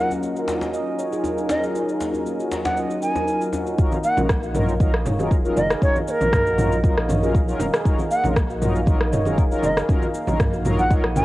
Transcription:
Already playing: F#3 C#4 D#4 F4 A#4 D#5 F#5 G#5
0.11 djembe tone, cabasa
0.22 A#3, cabasa
0.36 F#4, cabasa
0.48 djembe slap, cabasa
0.61 djembe slap, djembe tone, cabasa
0.74 D#5, cabasa
0.99 C#5, cabasa
1.12 G#4, cabasa
1.24 D#4, djembe tone, cabasa
1.38 cabasa
1.49 A#4 D#5, djembe slap, djembe tone, cabasa
1.63 G#4, cabasa
1.75 D#4, cabasa
1.89 cabasa
2.00 A#3, djembe slap, cabasa
2.14 djembe tone, cabasa
2.26 A#3, cabasa
2.40 F#4, cabasa
2.52 djembe slap, cabasa
2.65 F#5, djembe slap, djembe tone, cabasa
2.77 D#5, cabasa
2.91 cabasa
3.02 D#4 G#5, cabasa
3.16 A#4, djembe tone, cabasa
3.28 A#4, cabasa
3.41 F#4, cabasa
3.53 F#4, djembe tone, cabasa
3.67 D#4, cabasa
3.78 D#1 F#3 C#4 D#4 F4 A#4 D#5 F5, kick, cabasa
3.92 high conga, cabasa
4.04 A#3 F#5, cabasa
4.17 A#1 F#3 C#4 D#4 F4 A#4, high conga, low conga, cabasa
4.29 A#3, kick, cross-stick, cabasa
4.43 F#4, cabasa
4.55 F#3 C#4 D#4 F4 A#4, mid tom, low conga, cabasa
4.68 cabasa
4.80 F#3 C#4 D#4 F4 A#4 D#5, kick, high conga, cabasa
4.94 cross-stick
5.06 D#1 C#5, mid tom, low conga, cabasa
5.19 F#3 C#4 D#4 F4 G#4 A#4, high conga, cabasa
5.31 D#4, kick, cabasa
5.44 F#3 C#4 D#4 F4 A#4, cabasa
5.57 F#1 A#4 D#5, high conga, low conga, cabasa
5.70 G#4, cross-stick, cabasa
5.82 D#1 F#3 C#4 D#4 F4 A#4 C#5, kick, cabasa
5.96 high conga, cabasa
6.08 A#3 A#4 C#5, cabasa
6.21 A#1 F#3 C#4 D#4 F4 A#4, high conga, low conga, cabasa
6.33 A#3, kick, cross-stick, mid tom, cabasa
6.47 F#4, cabasa
6.58 F#3 C#4 D#4 F4 A#4, mid tom, high conga, low conga, cabasa
6.72 cabasa
6.84 F#3 C#4 D#4 F4 A#4 D#5, kick, cabasa
6.97 A#1, cross-stick
7.09 C#5, mid tom, high conga, cabasa
7.22 F#3 C#4 D#4 F4 G#4 A#4, cabasa
7.35 D#4, kick, cabasa
7.48 F#3 C#4 D#4 F4 A#4, cabasa
7.59 D#1 A#4, high conga, low conga, cabasa
7.74 G#4, cross-stick, cabasa
7.85 D#1 F#3 C#4 D#4 F4 A#4, kick, cabasa
7.98 high conga, cabasa
8.11 A#3 F#5, cabasa
8.24 A#1 F#3 C#4 D#4 F4 A#4, high conga, low conga, cabasa
8.36 A#3, kick, cross-stick, cabasa
8.50 F#4, cabasa
8.61 F#3 C#4 D#4 F4 A#4, mid tom, low conga, cabasa
8.76 cabasa
8.86 F#3 C#4 D#4 F4 A#4 D#5, kick, high conga, cabasa
9.01 cross-stick
9.12 D#1 C#5, mid tom, low conga, cabasa
9.25 F#3 C#4 D#4 F4 G#4 A#4, high conga, cabasa
9.38 D#4, kick, cabasa
9.51 F#3 C#4 D#4 F4 A#4, cabasa
9.62 F#1 A#4 D#5, high conga, low conga, cabasa
9.77 G#4, cross-stick, cabasa
9.89 D#1 F#3 C#4 D#4 F4 A#4, kick, cabasa
10.02 high conga, cabasa
10.14 A#3, cabasa
10.27 A#1 F#3 C#4 D#4 F4 A#4, high conga, low conga, cabasa
10.40 A#3, kick, cross-stick, mid tom, cabasa
10.53 F#4, cabasa
10.65 F#3 C#4 D#4 F4 A#4, mid tom, high conga, low conga, cabasa
10.79 F#5, cabasa
10.90 F#3 C#4 D#4 F4 A#4 D#5, kick, cabasa
11.04 A#1, cross-stick
11.16 F#3 C#4 D#4 F4 A#4 G#5, mid tom, high conga, cabasa

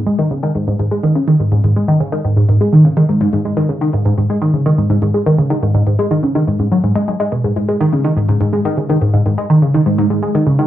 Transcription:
0.06 G#3
0.19 D#3
0.31 C#3
0.43 D#3
0.55 G#2
0.68 G#2
0.80 G#2
0.91 G#3
1.03 D#3
1.15 C#3
1.28 D#3
1.40 G#2
1.52 G#2
1.64 G#2
1.76 G#3
1.88 D#3
2.00 C#3
2.12 D#3
2.25 G#2
2.36 G#2
2.49 G#2
2.61 G#3
2.73 D#3
2.85 C#3
2.97 D#3
3.09 G#2
3.21 G#2
3.33 G#2
3.45 G#3
3.57 D#3
3.69 C#3
3.81 D#3
3.93 G#2
4.05 G#2
4.18 G#2
4.30 G#3
4.42 D#3
4.54 C#3
4.66 D#3
4.78 G#2
4.90 G#2
5.02 G#2
5.14 G#3
5.26 D#3
5.38 C#3
5.50 D#3
5.63 G#2
5.74 G#2
5.87 G#2
5.99 G#3
6.11 D#3
6.23 C#3
6.35 D#3
6.47 G#2
6.59 G#2
6.72 F#3
6.84 G#2
6.96 G#3
7.08 G#3
7.20 G#3
7.32 B2
7.44 G#2
7.56 G#2
7.69 G#3
7.80 D#3
7.93 C#3
8.04 D#3
8.17 G#2
8.29 G#2
8.41 G#2
8.53 G#3
8.65 D#3
8.77 C#3
8.90 D#3
9.01 G#2
9.14 G#2
9.26 G#2
9.38 G#3
9.50 D#3
9.62 C#3
9.74 D#3
9.86 G#2
9.99 G#2
10.10 G#2
10.23 G#3
10.35 D#3
10.47 C#3
10.59 D#3

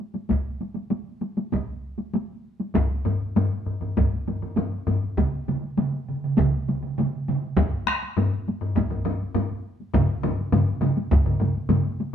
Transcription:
0.14 taiko high
0.29 taiko, taiko high
0.61 taiko high
0.75 taiko high
0.90 taiko high
1.21 taiko high
1.37 taiko high
1.52 taiko, taiko high
1.98 taiko high
2.14 taiko high
2.60 taiko high
2.75 taiko, taiko low-mid, taiko high
2.90 taiko high
3.05 taiko low-mid, taiko high
3.36 taiko low-mid, taiko high
3.51 taiko high
3.66 taiko low-mid
3.81 taiko low-mid
3.97 taiko, taiko low-mid, taiko high
4.13 taiko high
4.28 taiko low-mid, taiko high
4.42 taiko low-mid, taiko high
4.57 taiko low-mid, taiko high
4.73 taiko high
4.87 taiko low-mid, taiko high
5.03 taiko high
5.18 taiko, taiko mid, taiko high
5.33 taiko high
5.48 taiko mid, taiko high
5.63 taiko high
5.77 taiko mid, taiko high
5.93 taiko high
6.08 taiko mid
6.24 taiko mid
6.37 taiko, taiko mid, taiko high
6.53 taiko high
6.69 taiko mid, taiko high
6.83 taiko mid, taiko high
6.98 taiko mid, taiko high
7.13 taiko high
7.28 taiko mid, taiko high
7.42 taiko high
7.57 taiko, taiko low-mid, taiko high
7.87 taiko rim, taiko high
8.02 taiko high
8.17 taiko low-mid, taiko high
8.32 taiko high
8.48 taiko high
8.61 taiko low-mid
8.75 taiko, taiko low-mid, taiko high
8.90 taiko low-mid, taiko high
9.05 taiko low-mid, taiko high
9.22 taiko high
9.35 taiko low-mid, taiko high
9.51 taiko high
9.80 taiko high
9.94 taiko, taiko low-mid, taiko mid, taiko high
10.10 taiko high
10.23 taiko low-mid, taiko mid, taiko high
10.39 taiko high
10.52 taiko low-mid, taiko mid, taiko high
10.68 taiko high
10.82 taiko low-mid, taiko mid, taiko high
10.97 taiko high
11.11 taiko, taiko low-mid, taiko mid, taiko high
11.26 taiko low-mid, taiko mid, taiko high
11.40 taiko low-mid, taiko mid, taiko high
11.56 taiko high
11.69 taiko low-mid, taiko mid, taiko high
11.86 taiko high
12.00 taiko high

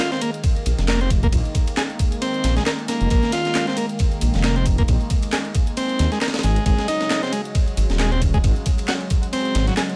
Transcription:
Already playing: D#3 G#3 A#3 F4
0.12 C4, snare, closed hi-hat
0.21 A#3, closed hi-hat, ride
0.34 closed hi-hat
0.44 kick, closed hi-hat, ride
0.56 closed hi-hat
0.66 A#1, closed hi-hat, ride
0.79 F1, snare, closed hi-hat
0.88 A#3, snare, clap, closed hi-hat, ride
1.01 C4, closed hi-hat
1.10 kick, closed hi-hat, ride
1.23 A#3, kick, closed hi-hat
1.32 A#1, kick, closed hi-hat, ride
1.45 closed hi-hat
1.55 kick, closed hi-hat, ride
1.67 closed hi-hat, ride
1.77 G#4, snare, clap, closed hi-hat, ride
1.90 closed hi-hat
1.99 kick, closed hi-hat, ride
2.12 closed hi-hat
2.22 C4, closed hi-hat, ride
2.34 closed hi-hat
2.44 A#1, snare, closed hi-hat, ride
2.57 G#3, snare, closed hi-hat
2.66 A#4, snare, clap, closed hi-hat, ride
2.79 closed hi-hat
2.88 A#3, snare, closed hi-hat, ride
3.01 F1, closed hi-hat
3.10 A#1 A#3, kick, closed hi-hat, ride
3.23 snare, closed hi-hat
3.32 F4, snare, closed hi-hat, ride
3.45 snare, closed hi-hat
3.55 snare, clap, closed hi-hat, ride
3.67 C4, snare, closed hi-hat
3.77 A#3, closed hi-hat, ride
3.89 closed hi-hat
3.99 kick, closed hi-hat, ride
4.12 closed hi-hat
4.21 A#1, closed hi-hat, ride
4.34 F1, snare, closed hi-hat
4.43 A#3, snare, clap, closed hi-hat, ride
4.56 C4, closed hi-hat
4.66 kick, closed hi-hat, ride
4.78 A#3, kick, closed hi-hat
4.88 A#1, kick, closed hi-hat, ride
5.01 closed hi-hat
5.10 kick, closed hi-hat, ride
5.23 closed hi-hat, ride
5.32 G#4, snare, clap, closed hi-hat, ride
5.45 closed hi-hat
5.55 kick, closed hi-hat, ride
5.67 closed hi-hat
5.77 C4, closed hi-hat, ride
5.89 closed hi-hat
5.99 D#2, snare, closed hi-hat, ride
6.12 G#3, snare, closed hi-hat
6.21 A#4, snare, clap, closed hi-hat, ride
6.28 snare, ride
6.34 snare, closed hi-hat, ride
6.39 snare, ride
6.43 G#1 C#3 F#3 G#3, snare, closed hi-hat, ride
6.56 closed hi-hat
6.66 G#1 G#3, kick, closed hi-hat, ride
6.79 snare, closed hi-hat
6.88 D#4, snare, closed hi-hat, ride
7.01 snare, closed hi-hat
7.10 snare, clap, closed hi-hat, ride
7.23 C4, snare, closed hi-hat
7.32 G#3, closed hi-hat, ride
7.45 closed hi-hat
7.55 kick, closed hi-hat, ride
7.68 closed hi-hat
7.77 G#1, closed hi-hat, ride
7.90 D#1, snare, closed hi-hat
7.99 G#3, snare, clap, closed hi-hat, ride
8.12 C4, closed hi-hat
8.22 kick, closed hi-hat, ride
8.34 G#3, kick, closed hi-hat
8.44 G#1, kick, closed hi-hat, ride
8.56 closed hi-hat
8.66 kick, closed hi-hat, ride
8.78 closed hi-hat, ride
8.88 F#4, snare, clap, closed hi-hat, ride
9.01 closed hi-hat
9.10 kick, closed hi-hat, ride
9.23 closed hi-hat
9.33 C4, closed hi-hat, ride
9.45 closed hi-hat
9.55 G#1, snare, closed hi-hat, ride
9.67 F#3, snare, closed hi-hat
9.77 G#4, snare, clap, closed hi-hat, ride
9.90 closed hi-hat

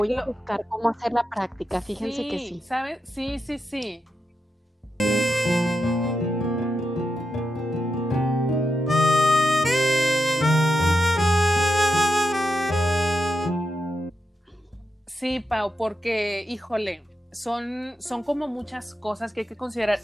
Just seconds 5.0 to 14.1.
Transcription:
Already playing: G#3 C4 D#4 G#4 C5
5.07 A#2
5.28 A#3
5.45 F3
5.66 F4
5.83 A#2
6.04 C4
6.20 F3
6.41 A#3
6.58 A#2
6.79 A#3
6.96 F3
7.16 F4
7.34 A#2
7.55 C4
7.72 F3
7.93 A#3
8.10 C3 G4
8.49 D#4
8.88 D#3 D#5
9.63 C3 C5
10.40 D#3 A#4
10.78 F2
11.17 F2 G#4
11.56 C4
11.93 F3
12.33 G4
12.69 F2 G#4
13.45 F3

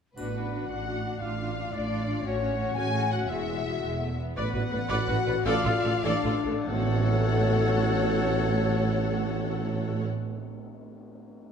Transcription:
0.16 A1 A2 B3 D4 F#4 B4 D5 F#5, triangle
0.35 D4 F#4
0.53 D4 F#4
0.69 A1 A2 D4 F#4 F#5
0.88 D4 F#4
1.05 D4 F#4
1.21 A1 A2 D4 F4 F5
1.40 D4 F4
1.56 D4 F4
1.72 A1 A2 D4 F4 D5
1.90 D4 F4
2.07 D4 F4
2.24 A1 A2 C#4 F#4 C#5 F#5
2.41 C#4 F#4
2.58 C#4 F#4
2.76 A1 A2 C#4 F#4 G#4 G#5
2.94 C#4 F#4
3.11 C#4 F#4 F#5
3.29 E1 E2 G#3 E4 F#4 G#4 E5
3.48 G#3 F#4
3.66 G#3 F#4
3.82 E1 E2 G#3
4.01 A3
4.18 B3
4.36 A1 A2 B3 B4 D5 F#5
4.53 A1 A2 F#4 B4 D5
4.71 A1 A2 B4 D5
4.89 A1 A2 F#4 B4 D5 F#5
5.08 A1 A2 F#4 B4 D5
5.26 A1 A2 B4 D5
5.45 A1 A2 F4 A4 D5 F5
5.64 A1 A2 F4 A4 D5
5.83 A1 A2 A4 D5
6.04 A1 A2 D4 A4 D5 F5
6.24 A1 A2 F4 A4 D5
6.45 A1 A2 A4 D5
6.67 A1 A2 A3 F#4 A4 C#5 F#5, tam-tam

